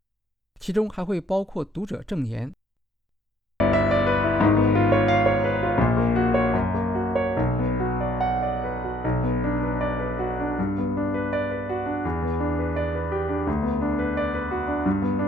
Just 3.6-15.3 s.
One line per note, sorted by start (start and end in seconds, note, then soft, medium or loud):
3.60 4.37 G1 medium
3.60 4.37 G2 medium
3.60 4.44 B3 medium
3.60 4.24 E4 medium
3.60 3.85 D5 medium
3.73 4.01 E5 medium
3.91 4.18 D5 medium
4.07 4.34 B4 medium
4.24 4.41 E4 medium
4.40 5.74 G#1 medium
4.40 5.74 G#2 medium
4.57 4.84 B3 medium
4.75 5.02 F4 medium
4.92 5.19 C#5 medium
5.08 5.36 F5 medium
5.26 5.54 C#5 medium
5.44 5.72 B4 medium
5.63 5.80 F4 medium
5.78 6.50 A#1 medium
5.78 6.51 A#2 medium
5.97 6.26 A#3 medium
6.16 6.45 F#4 medium
6.34 6.53 C#5 medium
6.54 7.35 F#2 medium
6.74 7.07 A#3 soft
6.95 7.29 F#4 soft
7.16 7.37 C#5 medium
7.37 9.00 B1 medium
7.59 7.92 B3 soft
7.80 8.13 F#4 soft
8.01 8.33 D5 soft
8.21 8.54 F#5 medium
8.42 8.76 D5 soft
8.64 8.96 B4 soft
8.84 9.04 F#4 soft
9.04 10.54 B1 medium
9.23 9.54 B3 soft
9.44 9.74 D4 soft
9.63 9.93 B4 soft
9.81 10.11 D5 medium
10.00 10.30 B4 soft
10.19 10.50 F#4 soft
10.40 10.58 D4 soft
10.59 12.01 G2 soft
10.78 11.08 B3 soft
10.97 11.26 D4 soft
11.14 11.43 B4 soft
11.33 11.61 D5 medium
11.51 11.79 B4 soft
11.69 11.98 F#4 soft
11.86 12.04 D4 soft
12.05 13.43 E2 medium
12.23 12.51 B3 soft
12.40 12.69 D4 soft
12.59 12.87 B4 soft
12.76 13.05 D5 medium
12.95 13.23 B4 soft
13.12 13.40 G4 soft
13.29 13.47 D4 soft
13.47 14.82 D2 medium
13.63 13.92 B3 soft
13.81 14.10 D4 soft
13.99 14.27 B4 soft
14.17 14.45 D5 medium
14.34 14.62 B4 soft
14.51 14.79 F#4 soft
14.68 14.85 D4 soft
14.86 15.28 G2 medium
15.02 15.28 B3 soft
15.19 15.28 D4 medium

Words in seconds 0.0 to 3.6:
其中还会包括读者证言。